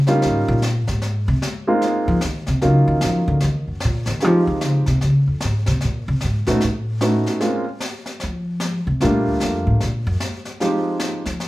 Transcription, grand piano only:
0.08 G3 A#3 C#4 D#4 F4
1.67 G#3 A#3 C4 D#4 F4
2.62 F#3 A#3 C#4 D#4 F4
4.22 F3 G#3 C4 D#4 G4
6.47 A3 B3 C#4 D#4 F#4
7.01 A3 B3 C#4 D#4 F#4
7.40 G#3 A#3 C4 C#4 F4
9.01 G3 A3 A#3 D4 F4
10.61 F3 G#3 C4 D#4 G4

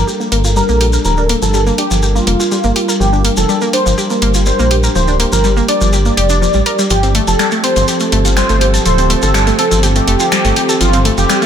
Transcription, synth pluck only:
0.07 G4
0.20 A#3
0.32 A#3
0.44 F4
0.56 G3
0.69 A#3
0.81 G4
0.93 A#4
1.05 F3
1.18 D4
1.29 A#3
1.42 F3
1.54 G3
1.67 A#3
1.78 D4
1.91 F3
2.03 G4
2.15 A#3
2.27 A#3
2.40 F4
2.51 G3
2.64 A#3
2.76 G4
2.88 A#4
3.00 F3
3.13 D4
3.24 A#3
3.37 F3
3.49 G3
3.62 A#3
3.73 D4
3.86 F3
3.98 G4
4.10 A#3
4.22 A#3
4.35 F4
4.47 G3
4.59 A#3
4.71 G4
4.84 A#4
4.95 F3
5.08 D4
5.20 A#3
5.32 F3
5.44 G3
5.57 A#3
5.68 D4
5.81 F3
5.93 G4
6.05 A#3
6.17 G4
6.30 D4
6.42 F3
6.54 G3
6.66 A#4
6.79 G3
6.90 F3
7.03 C4
7.15 A3
7.27 F3
7.39 G3
7.52 A3
7.64 C4
7.76 F3
7.88 G4
8.01 A3
8.12 A3
8.25 F4
8.37 G3
8.49 A3
8.61 G4
8.74 A4
8.85 F3
8.98 C4
9.10 A3
9.22 F3
9.34 G3
9.47 A3
9.59 C4
9.71 F3
9.83 G4
9.96 A3
10.07 A3
10.20 F4
10.32 G3
10.45 A3
10.56 G4
10.69 A4
10.81 F3
10.93 C4
11.05 A3
11.18 F3
11.29 G3
11.42 A3

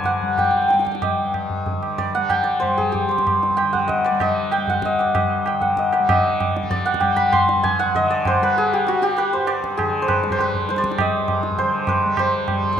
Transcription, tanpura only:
Already playing: G2 D3 G3
0.23 G3
0.73 G3
1.21 G2
1.71 D3
2.17 G3
2.66 G3
3.16 G2
3.62 D3
4.11 G3
4.57 G3
5.05 G2
5.51 D3
6.00 G3
6.11 D3
6.56 G3
7.02 G3
7.50 G2
7.97 D3
8.42 G3
8.88 G3
9.35 G2
9.80 D3
10.26 G3
10.71 G3
11.16 G2
11.62 D3
12.06 G3
12.51 G3

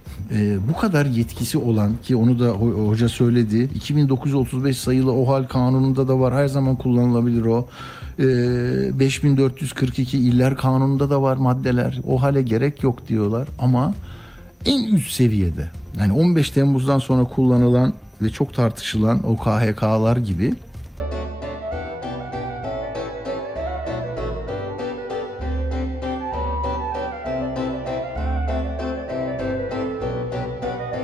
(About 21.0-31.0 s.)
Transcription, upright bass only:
Already playing: D2
21.72 E2
22.03 C2
22.33 B1
22.63 A1
23.55 D2
23.85 B1
24.16 A1
24.47 G1
25.39 D2
26.32 D2
27.24 C2
28.15 D2
29.08 C2
29.38 G1
29.69 A1
30.00 B1
30.31 C2
30.61 B1
30.93 A1

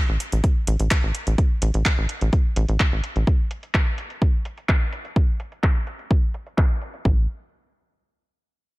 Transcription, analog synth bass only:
0.09 A1
0.32 A1
0.67 A1
0.80 A1
1.03 A1
1.27 A1
1.62 A1
1.74 A1
1.98 A1
2.21 A1
2.56 A1
2.69 A1
2.92 A1
3.16 A1
7.05 A1

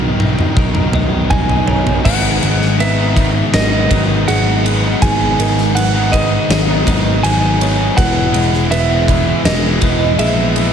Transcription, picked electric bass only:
Already playing: B1
0.57 B1
2.05 G#1
2.43 G#1
3.53 G#1
3.91 G#1
4.28 G#1
5.02 G#1
5.39 G#1
6.49 G#1
6.87 G#1
7.24 G#1
7.98 E1
8.34 E1
9.45 E1
9.82 E1
10.19 A#1

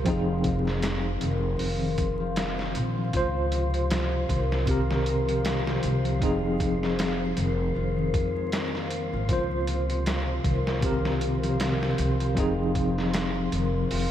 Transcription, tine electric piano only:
0.04 F3 C4 D#4
0.10 G#4
3.15 F4 C5
4.66 C3 C4 G4
4.71 A#4
6.20 F3 C4 D#4
6.25 G#4
9.31 F4 C5
10.81 C3 C4 G4
10.86 A#4
12.35 F3 C4 D#4
12.40 G#4

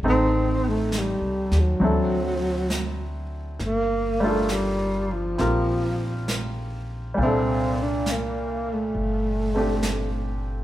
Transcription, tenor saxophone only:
0.09 C4
0.69 A3
0.99 G3
1.59 F#3
3.64 A#3
4.22 A3
4.52 G3
5.13 F3
7.23 C4
7.83 D4
8.12 A#3
8.74 A3

